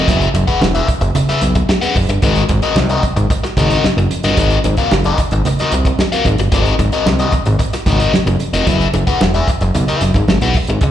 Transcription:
0.08 F#1 C#4 G#4 B4 E5, kick, closed hi-hat, muted conga
0.21 closed hi-hat
0.34 F#1, muted overdriven electric guitar stroke, closed hi-hat, muted conga
0.47 C#4 G#4 B4 F#5, kick, closed hi-hat
0.61 E1, muted overdriven electric guitar stroke, snare, high conga
0.75 C#4 G#4 B4 E5, closed hi-hat
0.87 muted overdriven electric guitar stroke, kick, closed hi-hat, muted conga
1.01 F#1, muted overdriven electric guitar stroke, closed hi-hat
1.15 muted overdriven electric guitar stroke, closed hi-hat, low conga
1.29 C#4 G#4 B4 E5, snare, closed hi-hat
1.41 B1, muted overdriven electric guitar stroke, snare, closed hi-hat
1.55 muted overdriven electric guitar stroke, kick, closed hi-hat
1.69 muted overdriven electric guitar stroke, snare, high conga
1.82 C#4 G#4 B4 F#5, closed hi-hat
1.95 F#1, muted overdriven electric guitar stroke, kick, open hi-hat, high conga
2.09 G1, muted overdriven electric guitar stroke, closed hi-hat
2.22 G#1 C4 F#4 A#4 D#5, kick, closed hi-hat, muted conga
2.35 closed hi-hat
2.49 G#1, muted overdriven electric guitar stroke, kick, closed hi-hat, muted conga
2.62 C4 F#4 A#4 D#5, closed hi-hat
2.76 C2, muted overdriven electric guitar stroke, snare, high conga
2.89 C4 F#4 A#4 D#5, closed hi-hat
3.03 muted overdriven electric guitar stroke, kick, closed hi-hat, muted conga
3.16 G#1, muted overdriven electric guitar stroke, closed hi-hat
3.30 muted overdriven electric guitar stroke, kick, closed hi-hat
3.44 muted overdriven electric guitar stroke, snare, closed hi-hat
3.57 G#1 C4 F#4 A#4 D#5, kick, snare, closed hi-hat, low conga
3.70 C4 F#4 A#4 D#5, closed hi-hat
3.84 F#1, muted overdriven electric guitar stroke, snare, high conga
3.97 F#1, muted overdriven electric guitar stroke, closed hi-hat
4.11 closed hi-hat, high conga
4.23 G1 C4 F#4 A#4 D#5, closed hi-hat
4.37 G#1 C4 F#4 A#4 D#5, kick, closed hi-hat, muted conga
4.50 closed hi-hat
4.64 G#1, muted overdriven electric guitar stroke, closed hi-hat, muted conga
4.77 C4 F#4 A#4 F5, kick, closed hi-hat
4.91 F#1, muted overdriven electric guitar stroke, snare, high conga
5.04 C4 F#4 A#4 D#5, closed hi-hat
5.18 muted overdriven electric guitar stroke, kick, closed hi-hat, muted conga
5.31 G#1, muted overdriven electric guitar stroke, closed hi-hat
5.45 muted overdriven electric guitar stroke, closed hi-hat, low conga
5.59 C4 F#4 A#4 D#5, snare, closed hi-hat
5.71 C2, muted overdriven electric guitar stroke, closed hi-hat
5.85 muted overdriven electric guitar stroke, kick, closed hi-hat
5.99 muted overdriven electric guitar stroke, snare, high conga
6.12 C4 F#4 A#4 F5, closed hi-hat
6.25 G#1, muted overdriven electric guitar stroke, kick, closed hi-hat, high conga
6.38 G1, muted overdriven electric guitar stroke, closed hi-hat
6.52 G#1 C4 F#4 A#4 D#5, kick, closed hi-hat, muted conga
6.66 closed hi-hat
6.79 G#1, muted overdriven electric guitar stroke, kick, closed hi-hat, muted conga
6.92 C4 F#4 A#4 D#5, closed hi-hat
7.06 C2, muted overdriven electric guitar stroke, snare, high conga
7.19 C4 F#4 A#4 D#5, closed hi-hat
7.32 muted overdriven electric guitar stroke, kick, closed hi-hat, muted conga
7.46 G#1, muted overdriven electric guitar stroke, closed hi-hat
7.59 muted overdriven electric guitar stroke, kick, closed hi-hat
7.73 muted overdriven electric guitar stroke, snare, closed hi-hat
7.86 G#1 C4 F#4 A#4 D#5, kick, closed hi-hat, low conga
8.00 C4 F#4 A#4 D#5, closed hi-hat
8.13 F#1, muted overdriven electric guitar stroke, snare, high conga
8.26 F#1, muted overdriven electric guitar stroke, closed hi-hat
8.39 closed hi-hat, high conga
8.53 F1 C4 F#4 A#4 D#5, closed hi-hat
8.67 F#1 E4 G#4 B4 E5, kick, closed hi-hat, muted conga
8.80 closed hi-hat
8.94 F#1, muted overdriven electric guitar stroke, closed hi-hat, muted conga
9.07 E4 G#4 B4 F#5, kick, closed hi-hat
9.21 E1, muted overdriven electric guitar stroke, snare, high conga
9.34 E4 G#4 B4 E5, closed hi-hat
9.48 muted overdriven electric guitar stroke, kick, closed hi-hat
9.61 F#1, muted overdriven electric guitar stroke, closed hi-hat
9.74 B1, muted overdriven electric guitar stroke, closed hi-hat, low conga
9.88 E4 G#4 B4 E5, closed hi-hat
10.01 F#1, muted overdriven electric guitar stroke, snare, closed hi-hat
10.14 G#1, muted overdriven electric guitar stroke, kick, closed hi-hat
10.28 G#1, muted overdriven electric guitar stroke, snare, high conga
10.41 B1 E4 G#4 B4 F#5, closed hi-hat
10.54 muted overdriven electric guitar stroke, kick, open hi-hat, high conga
10.67 G#1, muted overdriven electric guitar stroke, closed hi-hat
10.81 C#2, muted overdriven electric guitar stroke, kick, closed hi-hat

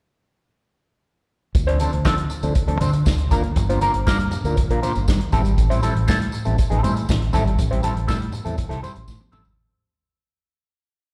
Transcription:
1.55 D2, muted clean electric guitar stroke, kick, closed hi-hat, tambourine, muted conga
1.67 F3 C4 D4 C5, closed hi-hat
1.80 F3 C4 D4 A4, closed hi-hat, tambourine, muted conga
1.93 D2, muted clean electric guitar stroke, closed hi-hat
2.05 D3 F3 C4 D4 A4, kick, snare, tambourine, high conga
2.17 muted clean electric guitar stroke, closed hi-hat
2.30 muted clean electric guitar stroke, closed hi-hat, tambourine
2.43 D2 F3 C4 D4 A4, closed hi-hat, tambourine
2.55 muted clean electric guitar stroke, kick, closed hi-hat, tambourine, muted conga
2.68 D2 F3 C4 D4 A4, closed hi-hat
2.80 D3 F3 C4 D4 C5, closed hi-hat, tambourine, muted conga, low conga
2.93 muted clean electric guitar stroke, closed hi-hat, tambourine
3.06 D2, kick, snare, tambourine, high conga
3.18 muted clean electric guitar stroke, closed hi-hat
3.31 G1 A#3 D4 F4 A#4, kick, closed hi-hat, tambourine, high conga
3.43 muted clean electric guitar stroke, closed hi-hat
3.56 G1, muted clean electric guitar stroke, kick, closed hi-hat, tambourine, muted conga
3.69 A#3 D4 F4 C5, closed hi-hat, tambourine
3.81 A#3 D4 F4 A#4, closed hi-hat, tambourine, muted conga
3.94 G1, muted clean electric guitar stroke, closed hi-hat
4.06 G2 A#3 D4 F4 A#4, kick, snare, tambourine, high conga
4.20 muted clean electric guitar stroke, closed hi-hat
4.31 muted clean electric guitar stroke, closed hi-hat, tambourine, low conga
4.44 D2 A#3 D4 F4 A#4, closed hi-hat, tambourine
4.57 kick, closed hi-hat, tambourine, muted conga, low conga
4.70 A#1 A#3 D4 F4 A#4, closed hi-hat
4.82 A#3 D4 F4 C5, closed hi-hat, tambourine, muted conga
4.95 G1, muted clean electric guitar stroke, closed hi-hat, tambourine
5.08 G2, kick, snare, tambourine, high conga
5.20 muted clean electric guitar stroke, closed hi-hat
5.32 A1 G3 C4 E4 A4, kick, closed hi-hat, tambourine, high conga
5.44 G#1, muted clean electric guitar stroke, closed hi-hat, tambourine
5.57 A1, muted clean electric guitar stroke, kick, closed hi-hat, tambourine, muted conga
5.70 G3 C4 E4 C5, closed hi-hat, tambourine
5.82 G3 C4 E4 A4, closed hi-hat, tambourine, muted conga
5.96 A1, muted clean electric guitar stroke, closed hi-hat
6.07 A2 G3 C4 E4 A4, kick, snare, tambourine, high conga
6.21 muted clean electric guitar stroke, closed hi-hat
6.32 muted clean electric guitar stroke, closed hi-hat, tambourine
6.45 A1 G3 C4 E4 A4, closed hi-hat, tambourine
6.58 muted clean electric guitar stroke, kick, closed hi-hat, tambourine, muted conga
6.70 A1 G3 C4 E4 A4, closed hi-hat
6.83 A2 G3 C4 E4 C5, closed hi-hat, tambourine, muted conga, low conga
6.96 muted clean electric guitar stroke, closed hi-hat, tambourine
7.09 A1, kick, snare, tambourine, high conga
7.21 muted clean electric guitar stroke, closed hi-hat
7.33 G#1 G3 C4 E4 A4, kick, closed hi-hat, tambourine, high conga
7.46 muted clean electric guitar stroke, closed hi-hat
7.58 A1, muted clean electric guitar stroke, kick, closed hi-hat, tambourine, muted conga
7.71 G3 C4 E4 C5, closed hi-hat
7.83 G3 C4 E4 A4, closed hi-hat, tambourine, muted conga
7.95 A1, muted clean electric guitar stroke, closed hi-hat
8.07 A2 G3 C4 E4 A4, kick, snare, tambourine, high conga
8.20 muted clean electric guitar stroke, closed hi-hat
8.32 muted clean electric guitar stroke, closed hi-hat, tambourine, low conga
8.45 E2 G3 C4 E4 A4, closed hi-hat, tambourine
8.57 muted clean electric guitar stroke, kick, closed hi-hat, tambourine, muted conga, low conga
8.69 C2 G3 C4 E4 A4, snare, closed hi-hat
8.82 G3 C4 E4 C5, closed hi-hat, tambourine, muted conga, low conga
8.95 A1, muted clean electric guitar stroke, closed hi-hat, tambourine
9.08 A2, kick, snare, tambourine, high conga
9.20 muted clean electric guitar stroke, high tom
9.32 A1 G3 C4 E4 A4, mid tom, tambourine, high conga
9.45 G#1, floor tom, tambourine

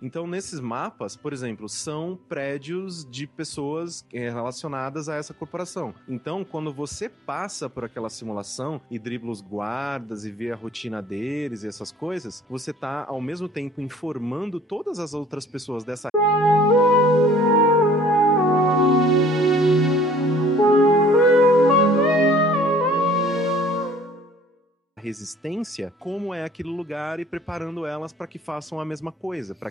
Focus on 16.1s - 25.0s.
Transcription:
16.14 D#3 G#3 B3 G#4
16.69 B4
17.18 B4
17.25 A#4
17.81 G#4
18.36 C#4 F#4
20.58 E3 G#3 G#4
21.14 B4
21.70 C#5
21.97 D#5
22.53 C#5
22.80 F3 A#3 A#4 C#5
23.89 B4

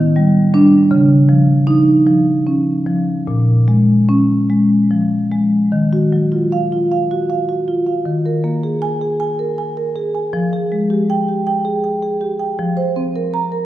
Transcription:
Already playing: D#3
0.16 G3
0.54 G3 D4
0.91 C#3
1.29 F3
1.67 D#4
2.07 F3
2.47 C#4
2.86 F3
3.27 A#2
3.68 G#3
4.09 C#4
4.50 G#3
4.91 F3
5.32 G#3
5.72 D#3
5.93 F#4
6.12 F#3
6.32 F4
6.52 F5
6.72 F4
6.92 F5
7.11 F#4
7.30 F5
7.49 F#4
7.68 F4
7.86 F5
8.06 D#3
8.26 A#4
8.44 A#3
8.63 G#4
8.82 G#5
9.01 G#4
9.20 G#5
9.39 A#4
9.58 G#5
9.77 A#4
9.96 G#4
10.15 G#5
10.33 F3
10.53 G#4
10.72 G#3
10.90 G4
11.10 G5
11.28 G4
11.47 G5
11.65 G#4
11.84 G5
12.03 G#4
12.21 G4
12.39 G5
12.59 F3
12.77 C5
12.96 C4
13.16 A#4
13.34 A#5
13.52 A#4

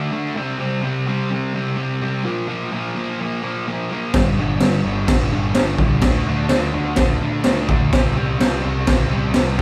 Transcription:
Already playing: D3 A3 D4
0.11 D3 A3 D4
0.36 C3 G3 C4
0.59 C3 G3 C4
0.82 C3 G3 C4
1.07 C3 G3 C4
1.31 C3 G3 C4
1.54 C3 G3 C4
1.77 C3 G3 C4
2.02 C3 G3 C4
2.25 A#2 F3 A#3
2.48 A#2 F3 A#3
2.72 A#2 F3 A#3
2.95 A#2 F3 A#3
3.20 A#2 F3 A#3
3.43 A#2 F3 A#3
3.68 A#2 F3 A#3
3.91 A#2 F3 A#3
4.14 G1 G2 D3 G3, kick, snare, crash
4.37 G1 G2 D3 G3
4.60 G1 G2 D3 G3, snare, crash
4.85 G1 G2 D3 G3
5.08 G2 D3 G3, kick, snare, crash
5.32 G1 G2 D3 G3
5.55 G1 G2 D3 G3, snare, crash
5.78 C2 G2 D3 G3, kick
6.01 D2 D3 A3 D4, kick, snare, crash
6.27 D2 D3 A3 D4
6.49 D2 D3 A3 D4, snare, crash
6.73 D2 D3 A3 D4
6.96 D2 D3 A3 D4, kick, snare, crash
7.21 D2 D3 A3 D4
7.44 D2 D3 A3 D4, snare, crash
7.68 D2 D3 A3 D4, kick
7.93 C2 C3 G3 C4, kick, snare, crash
8.15 C2 C3 G3 C4
8.39 C2 C3 G3 C4, snare, crash
8.63 C2 C3 G3 C4
8.87 C2 C3 G3 C4, kick, snare, crash
9.11 C2 C3 G3 C4
9.34 C2 C3 G3 C4, snare, crash

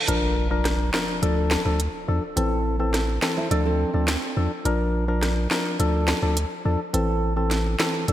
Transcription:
0.08 A#1 F3 D4 A#4, closed hi-hat, impact
0.51 F3 D4 A#4
0.65 cross-stick, snare, closed hi-hat
0.93 F3 D4 A#4, snare
1.22 D2 F3 D4 A4, closed hi-hat
1.51 snare
1.65 D2 F3 D4 A4
1.80 closed hi-hat
2.08 E2 F3 D4 A4
2.36 A1 E3 C4 A4, closed hi-hat
2.79 E3 C4 A4
2.94 cross-stick, snare, closed hi-hat
3.22 E3 C4 A4, snare
3.37 E4 C5
3.51 D2 F3 D4 F4 A4 D5, closed hi-hat
3.65 C4 A4
3.94 D2 F3 D4 A4
4.08 snare, closed hi-hat
4.37 E2 F3 D4 A4
4.65 A#1 F3 D4 A#4, closed hi-hat
5.08 F3 D4 A#4
5.23 cross-stick, snare, closed hi-hat
5.51 F3 D4 A#4, snare
5.79 D2 F3 D4 A4, closed hi-hat
6.08 snare
6.22 D2 F3 D4 A4
6.37 closed hi-hat
6.65 E2 F3 D4 A4
6.93 A1 E3 C4 A4, closed hi-hat
7.36 E3 C4 A4
7.51 snare, closed hi-hat
7.79 E3 C4 A4, snare
8.08 D2 F3 D4 A4, closed hi-hat

